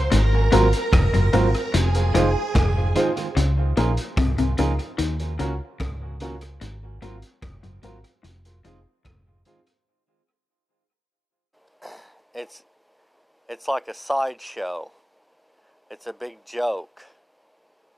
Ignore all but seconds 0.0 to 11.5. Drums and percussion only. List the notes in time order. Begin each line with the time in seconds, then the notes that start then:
0.12 closed hi-hat
0.52 closed hi-hat
0.73 closed hi-hat
0.93 kick, cross-stick, closed hi-hat
1.14 closed hi-hat
1.33 closed hi-hat
1.54 closed hi-hat
1.74 closed hi-hat
1.95 closed hi-hat
2.15 cross-stick, closed hi-hat
2.55 kick, cross-stick, closed hi-hat
2.96 closed hi-hat
3.17 closed hi-hat
3.37 closed hi-hat
3.77 closed hi-hat
3.97 closed hi-hat
4.17 kick, cross-stick, closed hi-hat
4.38 closed hi-hat
4.58 closed hi-hat
4.79 closed hi-hat
4.99 closed hi-hat
5.20 closed hi-hat
5.39 closed hi-hat
5.80 kick, cross-stick, closed hi-hat
6.20 closed hi-hat
6.41 closed hi-hat
6.61 closed hi-hat
7.02 closed hi-hat
7.22 closed hi-hat
7.42 kick, cross-stick, closed hi-hat
7.64 closed hi-hat
7.83 closed hi-hat
8.04 closed hi-hat
8.24 closed hi-hat
8.45 closed hi-hat
8.65 closed hi-hat
9.05 kick, cross-stick, closed hi-hat
9.45 closed hi-hat
9.67 closed hi-hat